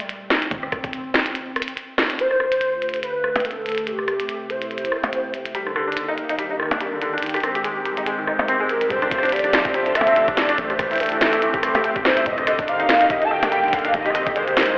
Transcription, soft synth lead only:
0.00 0.30 G3 medium
0.30 0.50 D#4 loud
0.51 1.73 C4 loud
2.19 2.99 C5 loud
3.03 3.46 B4 loud
3.45 3.88 A4 medium
3.87 4.51 G4 medium
4.50 5.34 C5 medium
8.70 8.92 A#4 medium
8.91 9.11 C5 loud
9.11 9.34 C5 loud
9.32 9.74 D5 loud
9.74 9.97 C5 medium
9.95 10.39 E5 loud
10.37 10.60 D5 loud
10.58 11.02 C5 loud
11.00 11.84 A4 loud
12.05 12.28 C5 loud
12.26 12.47 D#5 loud
12.47 12.57 D#5 loud
12.68 13.12 F5 loud
13.10 13.23 D#5 loud
13.24 13.33 A5 medium
13.31 13.75 G5 loud
13.73 13.96 F5 loud
13.94 14.36 D#5 loud
14.36 14.77 C5 loud

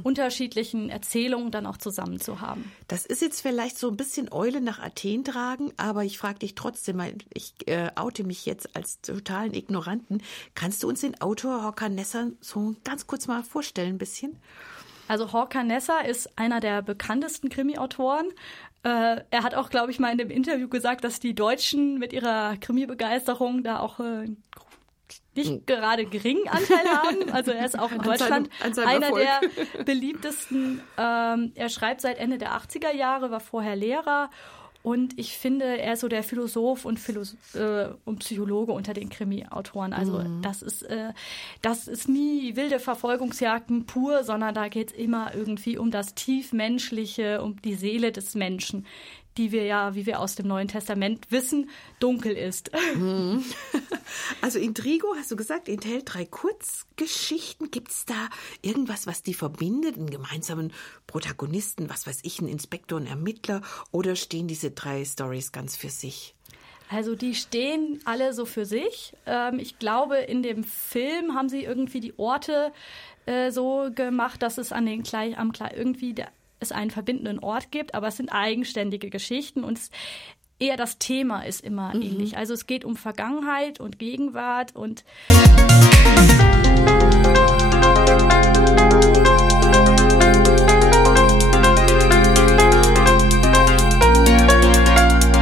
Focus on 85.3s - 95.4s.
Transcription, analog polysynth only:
85.34 85.45 A#3 loud
85.34 85.45 C#4 medium
85.34 85.45 F4 medium
85.34 85.45 A#4 medium
85.34 85.45 C#5 loud
85.81 85.99 A#3 medium
85.81 85.99 C#4 medium
85.81 85.99 F4 medium
85.81 85.99 A#4 medium
85.81 85.99 D#5 medium
86.05 86.16 A#3 medium
86.05 86.16 C#4 medium
86.05 86.16 F4 medium
86.05 86.16 A#4 medium
86.05 86.16 F5 medium
86.64 86.98 C4 medium
86.64 86.98 F4 medium
86.64 86.98 G4 medium
86.64 86.98 G#4 medium
86.64 86.98 C5 loud
87.00 87.21 C4 medium
87.00 87.21 F4 medium
87.00 87.21 G4 medium
87.00 87.21 G#4 medium
87.00 87.21 A#4 medium
87.24 87.35 C4 medium
87.24 87.35 F4 medium
87.24 87.35 G4 medium
87.24 87.35 G#4 medium
87.24 87.35 C5 loud
87.72 87.90 C4 medium
87.72 87.90 F4 medium
87.72 87.90 G4 medium
87.72 87.90 G#4 medium
87.72 87.90 F5 medium
87.96 88.04 C4 medium
87.96 88.04 F4 medium
87.96 88.04 G4 medium
87.96 88.04 G#4 medium
87.96 88.04 D#5 medium
88.07 88.52 C4 medium
88.07 88.52 F4 medium
88.07 88.52 G4 medium
88.07 88.52 G#4 medium
88.07 88.52 C5 loud
88.55 88.88 C4 medium
88.55 88.88 F4 medium
88.55 88.88 G4 medium
88.55 88.88 G#4 medium
88.55 88.88 C5 loud
88.91 89.12 C4 medium
88.91 89.12 F4 medium
88.91 89.12 G4 medium
88.91 89.12 G#4 medium
88.91 89.12 A#4 medium
89.15 89.26 C4 medium
89.15 89.25 F4 medium
89.15 89.26 G4 medium
89.15 89.25 G#4 medium
89.15 89.25 C5 loud
89.62 89.80 C4 medium
89.62 89.80 F4 medium
89.62 89.80 G4 medium
89.62 89.80 G#4 medium
89.62 89.80 F5 medium
89.86 89.95 C4 medium
89.86 89.95 F4 medium
89.86 89.95 G4 medium
89.86 89.95 G#4 medium
89.86 89.95 D#5 medium
89.98 90.43 C4 medium
89.98 90.43 F4 medium
89.98 90.43 G4 medium
89.98 90.43 G#4 medium
89.98 90.43 C5 medium
90.45 90.78 C4 medium
90.45 90.78 F4 medium
90.45 90.78 G4 medium
90.45 90.78 G#4 medium
90.45 90.78 C5 loud
90.81 91.02 C4 medium
90.81 91.02 F4 medium
90.81 91.02 G4 medium
90.81 91.02 G#4 medium
90.81 91.02 A#4 medium
91.05 91.16 C4 medium
91.05 91.16 F4 medium
91.05 91.16 G4 medium
91.05 91.16 G#4 medium
91.05 91.16 C5 loud
91.53 91.71 C4 medium
91.53 91.71 F4 medium
91.53 91.71 G4 medium
91.53 91.71 G#4 medium
91.53 91.71 F5 medium
91.77 91.85 C4 medium
91.77 91.85 F4 medium
91.77 91.85 G4 medium
91.77 91.85 G#4 medium
91.77 91.85 D#5 medium
91.88 92.33 C4 medium
91.88 92.33 F4 medium
91.88 92.33 G4 medium
91.88 92.33 G#4 medium
91.88 92.33 C5 loud
92.36 92.69 C4 medium
92.36 92.69 F4 medium
92.36 92.69 G4 medium
92.36 92.69 G#4 medium
92.36 92.69 C5 loud
92.72 92.93 C4 medium
92.72 92.93 F4 medium
92.72 92.93 G4 medium
92.72 92.93 G#4 medium
92.72 92.93 A#4 medium
92.95 93.06 C4 medium
92.95 93.06 F4 medium
92.95 93.06 G4 medium
92.95 93.06 G#4 medium
92.95 93.06 C5 loud
93.43 93.61 C4 medium
93.43 93.61 F4 medium
93.43 93.61 G4 medium
93.43 93.61 G#4 medium
93.43 93.61 D#5 medium
93.67 93.78 C4 medium
93.67 93.78 F4 medium
93.67 93.78 G4 medium
93.67 93.78 G#4 medium
93.67 93.78 F5 medium
94.26 94.59 A#3 medium
94.26 94.59 C#4 medium
94.26 94.59 F4 medium
94.26 94.59 A#4 medium
94.26 94.60 C#5 loud
94.62 94.83 A#3 medium
94.62 94.83 C#4 medium
94.62 94.83 F4 medium
94.62 94.83 A#4 medium
94.62 94.83 C5 medium
94.86 94.97 A#3 medium
94.86 94.97 C#4 medium
94.86 94.97 F4 medium
94.86 94.97 A#4 medium
94.86 94.97 C#5 loud
95.34 95.42 A#3 medium
95.34 95.42 C#4 medium
95.34 95.42 F4 medium
95.34 95.42 A#4 medium
95.34 95.42 F5 medium

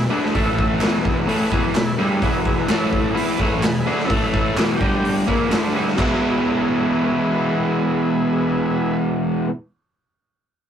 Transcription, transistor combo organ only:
0.09 0.28 G#4 medium
0.09 0.29 B4 medium
0.09 0.28 E5 loud
0.33 0.52 E4 loud
0.33 0.53 A4 loud
0.33 0.53 E5 loud
0.55 0.75 E4 loud
0.55 0.75 A4 loud
0.55 0.75 E5 loud
0.78 0.99 G#4 medium
0.78 0.98 B4 medium
0.78 0.98 E5 loud
0.99 1.21 G#4 medium
0.99 1.20 B4 medium
0.99 1.21 E5 medium
1.24 1.45 G#4 medium
1.24 1.45 B4 medium
1.24 1.46 E5 loud
1.49 1.69 G#4 medium
1.49 1.69 B4 medium
1.49 1.69 E5 loud
1.75 1.93 G#4 loud
1.75 1.94 B4 loud
1.75 1.94 E5 loud
2.00 2.18 G#4 loud
2.00 2.18 B4 medium
2.00 2.17 E5 loud
2.22 2.40 G#4 loud
2.22 2.41 B4 loud
2.22 2.40 E5 loud
2.46 2.64 G#4 loud
2.46 2.64 B4 loud
2.46 2.64 E5 loud
2.67 2.86 E4 medium
2.67 2.86 A4 medium
2.67 2.87 E5 loud
2.89 3.09 E4 medium
2.89 3.09 A4 medium
2.89 3.09 E5 loud
3.10 3.31 G#4 loud
3.10 3.32 B4 medium
3.10 3.33 E5 loud
3.35 3.55 G#4 medium
3.35 3.55 B4 medium
3.35 3.56 E5 loud
3.59 3.78 G#4 loud
3.59 3.79 B4 loud
3.59 3.79 F#5 loud
3.79 4.01 G#4 loud
3.79 4.02 B4 medium
3.79 4.01 E5 loud
4.05 4.26 E4 loud
4.05 4.26 A4 loud
4.05 4.26 E5 loud
4.32 4.51 E4 loud
4.32 4.51 A4 loud
4.32 4.52 E5 loud
4.52 4.73 G#4 medium
4.52 4.73 B4 medium
4.52 4.74 E5 loud
4.76 5.16 G4 medium
4.76 5.16 D5 medium
4.76 5.17 G5 loud
5.27 5.65 G#4 loud
5.27 5.65 B4 medium
5.27 5.65 E5 loud
5.73 5.92 G#4 medium
5.73 5.92 B4 medium
5.73 5.93 E5 loud
5.96 8.97 G#4 medium
5.96 8.97 B4 medium
5.96 8.95 E5 loud

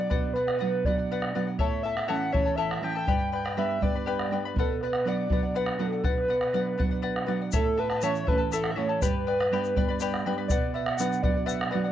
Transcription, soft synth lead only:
0.00 0.33 D5 medium
0.34 0.57 B4 medium
0.61 0.87 B4 loud
0.85 1.41 D5 medium
1.60 1.83 C#5 loud
1.83 2.07 E5 loud
2.08 2.32 F#5 loud
2.33 2.57 C#5 loud
2.56 2.82 E5 medium
2.84 3.30 G5 loud
3.35 3.57 G5 loud
3.58 3.81 E5 loud
3.83 4.34 D5 loud
4.59 4.81 A4 loud
4.83 5.05 B4 medium
5.08 5.58 D5 loud
5.57 5.83 B4 medium
5.82 6.04 A4 medium
6.05 7.24 B4 loud
7.56 7.81 A4 loud
7.79 8.03 B4 medium
8.03 8.26 C#5 loud
8.28 8.39 B4 medium
8.53 8.70 A4 medium
8.71 8.78 E5 medium
8.77 9.01 C#5 loud
9.02 9.96 B4 loud
10.48 10.71 D5 loud
10.75 10.97 E5 medium
10.97 11.21 F#5 medium
11.23 11.45 D5 medium
11.46 11.63 E5 medium
11.63 11.72 E5 medium
11.71 11.92 D5 loud

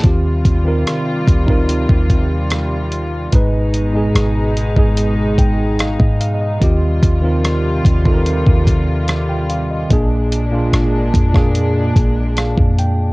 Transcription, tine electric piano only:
0.03 0.43 D#3 medium
0.03 0.43 C4 medium
0.03 0.44 F4 medium
0.03 0.44 G4 medium
0.64 1.17 D#3 medium
0.64 1.18 C4 medium
0.64 1.19 F4 medium
0.64 1.19 A#4 medium
1.46 2.52 C4 medium
1.46 2.52 D#4 medium
1.46 2.53 F4 medium
1.46 2.54 A#4 medium
3.32 3.71 G#2 medium
3.32 3.72 G#3 medium
3.32 3.73 D#4 medium
3.32 3.73 B4 medium
3.93 4.46 G#2 medium
3.93 4.47 G#3 medium
3.93 4.47 D#4 medium
3.93 4.48 G#4 medium
4.75 5.81 G#2 medium
4.75 5.81 G#3 medium
4.75 5.82 D#4 medium
4.75 5.82 G#4 medium
5.39 5.77 G5 medium
5.80 6.20 F5 medium
6.00 6.20 D#5 medium
6.21 6.40 F5 medium
6.34 6.40 D#5 medium
6.41 6.80 D#5 medium
6.60 7.00 D#3 medium
6.60 7.01 C4 medium
6.60 7.01 F4 medium
6.60 7.02 G4 medium
7.21 7.75 D#3 medium
7.21 7.75 C4 medium
7.21 7.76 F4 medium
7.21 7.77 A#4 medium
8.04 9.09 D#3 medium
8.04 9.10 C4 medium
8.04 9.11 F4 medium
8.04 8.13 A4 medium
8.14 9.14 A#4 medium
9.29 9.48 G5 medium
9.49 9.69 F5 medium
9.70 10.09 D#5 medium
9.89 10.29 A#2 medium
9.89 10.30 A#3 medium
9.89 10.30 D4 medium
9.89 10.31 G#4 medium
10.51 11.04 A#2 medium
10.51 11.04 A#3 medium
10.51 11.05 D4 medium
10.51 11.06 F4 medium
11.33 12.38 A#2 medium
11.33 12.39 A#3 medium
11.33 12.40 D4 medium
11.33 12.40 G#4 medium
12.38 12.76 F5 medium
12.79 13.13 G5 medium

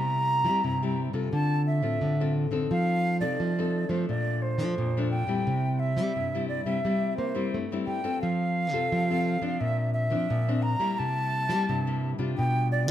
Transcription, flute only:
0.00 1.06 A#5 loud
1.33 1.65 A5 loud
1.67 2.32 E5 medium
2.71 3.19 F5 medium
3.20 3.91 D5 medium
3.89 4.08 C5 medium
4.09 4.44 D5 medium
4.42 5.10 C5 medium
5.11 5.81 G5 medium
5.80 6.48 E5 medium
6.48 6.64 D5 medium
6.65 7.14 E5 medium
7.17 7.57 C5 medium
7.86 8.19 G5 medium
8.22 9.62 F5 loud
9.60 9.93 E5 loud
9.93 10.64 E5 loud
10.63 11.00 A#5 loud
10.99 12.10 A5 loud
12.38 12.70 G5 loud
12.72 12.90 D5 medium

